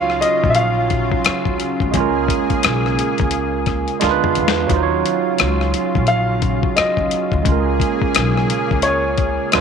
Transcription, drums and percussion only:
0.10 cross-stick
0.22 closed hi-hat
0.44 kick
0.55 closed hi-hat
0.90 kick, closed hi-hat
1.12 kick
1.25 cross-stick, closed hi-hat
1.45 kick
1.60 closed hi-hat
1.80 kick
1.94 kick, closed hi-hat
2.28 kick, closed hi-hat
2.50 kick, closed hi-hat
2.63 cross-stick, closed hi-hat
2.86 cross-stick
2.99 closed hi-hat
3.18 kick, closed hi-hat
3.31 closed hi-hat
3.66 kick, cross-stick, closed hi-hat
3.88 closed hi-hat
4.01 snare, closed hi-hat
4.24 mid tom
4.35 closed hi-hat
4.48 snare
4.69 kick, closed hi-hat
5.06 closed hi-hat
5.38 cross-stick, closed hi-hat
5.61 cross-stick
5.74 closed hi-hat
5.95 kick
6.07 closed hi-hat
6.42 kick, closed hi-hat
6.63 kick
6.77 cross-stick, closed hi-hat
6.97 kick
7.11 closed hi-hat
7.32 kick
7.45 kick, closed hi-hat
7.80 kick, closed hi-hat
8.02 kick
8.15 cross-stick, closed hi-hat
8.37 cross-stick
8.50 closed hi-hat
8.71 kick
8.82 closed hi-hat
9.18 kick, closed hi-hat
9.52 cross-stick, closed hi-hat

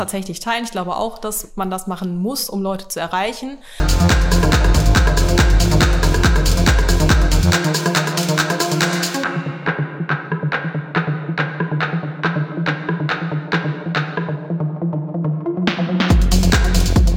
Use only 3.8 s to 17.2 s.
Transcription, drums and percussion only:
3.89 open hi-hat, ride, shaker
4.00 closed hi-hat, shaker
4.10 kick, clap, closed hi-hat, shaker
4.21 closed hi-hat
4.32 cross-stick, open hi-hat, ride, shaker
4.43 cross-stick, closed hi-hat, shaker
4.53 kick, clap, closed hi-hat, shaker
4.64 cross-stick, closed hi-hat, shaker
4.74 kick, open hi-hat, ride, shaker
4.80 closed hi-hat
4.86 closed hi-hat, shaker
4.96 kick, clap, closed hi-hat, shaker
5.07 cross-stick, closed hi-hat, shaker
5.17 cross-stick, open hi-hat, ride, shaker
5.29 closed hi-hat, shaker
5.39 kick, clap, open hi-hat, shaker
5.50 closed hi-hat
5.60 open hi-hat, ride, shaker
5.71 closed hi-hat, shaker
5.82 kick, clap, closed hi-hat, shaker
5.93 closed hi-hat
6.03 cross-stick, open hi-hat, ride, shaker
6.14 cross-stick, closed hi-hat, shaker
6.24 kick, clap, closed hi-hat, shaker
6.36 cross-stick, closed hi-hat, shaker
6.46 open hi-hat, ride, shaker
6.52 closed hi-hat
6.57 closed hi-hat, shaker
6.67 kick, clap, closed hi-hat, shaker
6.79 cross-stick, closed hi-hat, shaker
6.89 cross-stick, open hi-hat, ride, shaker
7.00 closed hi-hat, shaker
7.10 kick, clap, closed hi-hat, shaker
7.22 closed hi-hat
7.32 open hi-hat, ride, shaker
7.43 closed hi-hat, shaker
7.53 clap, closed hi-hat, shaker
7.64 closed hi-hat, shaker
7.75 cross-stick, open hi-hat, ride, shaker
7.86 cross-stick, closed hi-hat, shaker
7.96 clap, closed hi-hat, shaker
8.07 cross-stick, closed hi-hat, shaker
8.17 open hi-hat, ride, shaker
8.23 closed hi-hat
8.29 closed hi-hat, shaker
8.39 clap, closed hi-hat, shaker
8.50 cross-stick, closed hi-hat, shaker
8.60 cross-stick, open hi-hat, ride, shaker
8.72 closed hi-hat, shaker
8.82 clap, open hi-hat, shaker
8.93 closed hi-hat, shaker
9.03 open hi-hat, ride, shaker
9.14 closed hi-hat, shaker
9.24 clap, crash
9.67 cross-stick, clap
10.10 clap
10.32 cross-stick
10.53 clap
10.96 cross-stick, clap
11.39 clap
11.60 cross-stick
11.82 clap
12.24 cross-stick, clap
12.67 clap
12.89 cross-stick
13.10 clap
13.53 cross-stick, clap
13.96 clap
14.17 cross-stick
15.67 snare
16.00 snare
16.10 kick, closed hi-hat, shaker
16.22 closed hi-hat
16.32 open hi-hat, ride, shaker
16.43 closed hi-hat, shaker
16.53 kick, cross-stick, clap, closed hi-hat, shaker
16.64 closed hi-hat, shaker
16.75 open hi-hat, ride, shaker
16.80 closed hi-hat
16.86 closed hi-hat, shaker
16.96 kick, closed hi-hat, shaker
17.07 closed hi-hat, shaker

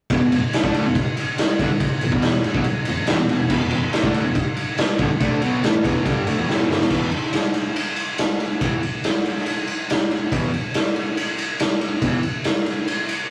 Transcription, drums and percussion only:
0.10 kick, ride
0.32 ride
0.53 snare, ride
0.64 kick
0.74 ride
0.95 kick, ride
1.17 ride
1.38 snare, ride
1.59 kick, ride
1.80 kick, ride
2.01 ride
2.12 kick
2.22 snare, ride
2.44 ride
2.54 kick
2.64 ride
2.85 ride
3.07 snare, ride
3.29 ride
3.50 kick, crash
3.71 ride
3.93 snare, ride
4.04 kick
4.14 ride
4.35 kick, ride
4.57 ride
4.78 snare, ride
4.99 kick, ride
5.20 kick, ride
5.42 ride
5.64 snare, ride
5.85 kick, ride
6.06 kick, ride
6.27 ride
6.50 snare
6.71 snare
6.81 snare
6.90 kick, crash
7.12 ride
7.23 snare
7.33 snare, ride
7.54 ride
7.76 ride
7.96 ride
8.18 snare, ride
8.40 ride
8.61 kick, ride
8.83 ride
9.04 snare, ride
9.26 ride
9.37 snare
9.46 ride
9.67 ride
9.90 snare, ride
10.11 ride
10.32 kick, ride
10.54 ride
10.74 snare, ride
10.96 ride
11.17 ride
11.38 ride
11.59 snare, ride
11.81 ride
12.02 kick, ride
12.23 ride
12.44 snare, ride
12.66 ride
12.87 ride
13.09 ride

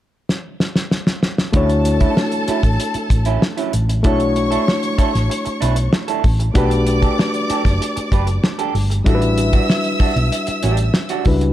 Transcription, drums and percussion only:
0.29 snare
0.60 snare
0.76 snare
0.91 snare
1.07 snare
1.23 snare
1.38 snare
1.53 kick, closed hi-hat
1.69 closed hi-hat
1.85 closed hi-hat
2.00 kick, closed hi-hat
2.17 snare
2.32 closed hi-hat
2.48 closed hi-hat
2.63 kick, closed hi-hat
2.80 closed hi-hat
2.94 closed hi-hat
3.10 kick, closed hi-hat
3.25 closed hi-hat
3.42 snare
3.58 closed hi-hat
3.73 closed hi-hat
3.89 closed hi-hat
4.04 kick, closed hi-hat
4.20 closed hi-hat
4.36 closed hi-hat
4.52 closed hi-hat
4.68 snare
4.83 closed hi-hat
4.98 kick, closed hi-hat
5.15 snare, closed hi-hat
5.31 closed hi-hat
5.46 closed hi-hat
5.62 closed hi-hat
5.76 closed hi-hat
5.93 snare
6.08 closed hi-hat
6.24 kick, open hi-hat
6.40 closed hi-hat
6.55 kick, closed hi-hat
6.71 closed hi-hat
6.87 closed hi-hat
7.02 kick, closed hi-hat
7.19 snare
7.34 closed hi-hat
7.50 closed hi-hat
7.65 kick, snare, closed hi-hat
7.82 closed hi-hat
7.97 closed hi-hat
8.12 kick, closed hi-hat
8.27 closed hi-hat
8.44 snare
8.59 closed hi-hat
8.75 open hi-hat
8.91 closed hi-hat
9.06 kick, closed hi-hat
9.22 closed hi-hat
9.38 closed hi-hat
9.53 kick, closed hi-hat
9.70 snare
9.84 closed hi-hat
10.00 kick, open hi-hat
10.17 closed hi-hat
10.32 closed hi-hat
10.47 closed hi-hat
10.63 closed hi-hat
10.77 closed hi-hat
10.94 snare
11.09 closed hi-hat
11.25 kick, open hi-hat
11.41 closed hi-hat

